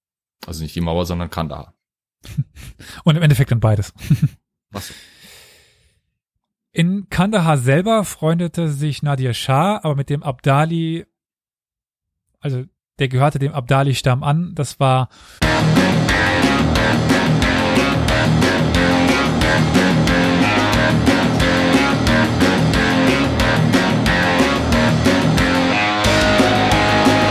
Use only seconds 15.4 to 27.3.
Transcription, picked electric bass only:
\new Staff \with { instrumentName = "Picked electric bass" } { \clef bass \time 4/4 \key ees \minor \tempo 4 = 181 ees,,8 ees,,8 ges,,8 ees,,8 f,,4 des,8 ees,,8 | ees,,8 ees,,8 ges,,8 ees,,8 f,,4 des,8 ees,,8 | ees,,8 ees,,8 ges,,8 ees,,8 f,,4 des,8 ees,,8 | ees,,8 ees,,8 ges,,8 ees,,8 f,,4 aes,,4 |
ees,,8 ees,,8 ges,,8 ees,,8 f,,4 des,8 ees,,8 | ees,,8 ees,,8 ges,,8 ees,,8 f,,4 des,8 ees,,8 | ees,,8 ees,,8 ges,,8 ees,,8 f,,4 des,8 ees,,8 | ees,,8 ees,,8 ges,,8 ees,,8 f,,4 r4 |
aes,,8 aes,,8 aes,,8 aes,,8 aes,,8 aes,,8 aes,,8 aes,,8 | }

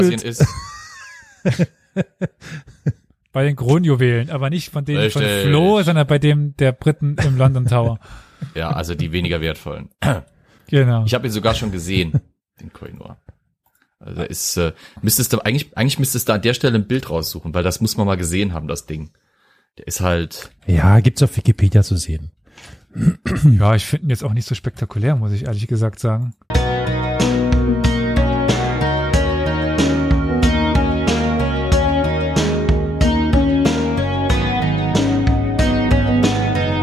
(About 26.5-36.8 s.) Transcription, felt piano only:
\new Staff \with { instrumentName = "Felt piano" } { \time 4/4 \key dis \phrygian \tempo 4 = 93 r4 b8. ais16 ais4. r8 | r4 cis'8. b16 ais4 ais8. r16 | r4 gis4 ais8 cis'4 r8 | r4 cis'4 b8. b16 dis'8. r16 | }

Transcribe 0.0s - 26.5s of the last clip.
Asien ist? Bei den Kronjuwelen, aber nicht von denen von Richtig. Flo, sondern bei dem der Briten im London Tower. Ja, also die weniger wertvollen. Genau. Ich habe ihn sogar schon gesehen, den Koinor. Also ist, äh, müsstest du eigentlich, eigentlich müsstest du an der Stelle ein Bild raussuchen, weil das muss man mal gesehen haben, das Ding. Der ist halt, Ja, gibt's auf Wikipedia zu sehen. Ja, ich finde ihn jetzt auch nicht so spektakulär, muss ich ehrlich gesagt sagen.